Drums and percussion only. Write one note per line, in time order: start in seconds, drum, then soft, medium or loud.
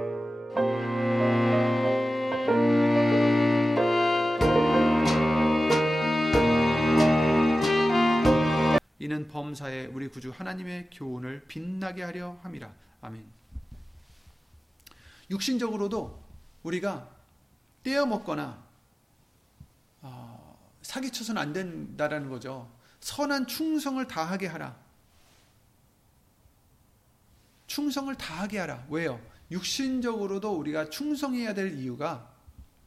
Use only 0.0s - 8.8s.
4.41 kick medium
4.41 closed hi-hat soft
5.05 cross-stick medium
5.05 closed hi-hat soft
5.70 cross-stick medium
5.70 closed hi-hat soft
6.33 kick medium
6.33 closed hi-hat soft
6.97 cross-stick medium
6.97 closed hi-hat soft
7.61 cross-stick medium
7.61 closed hi-hat soft
8.25 kick medium
8.25 closed hi-hat soft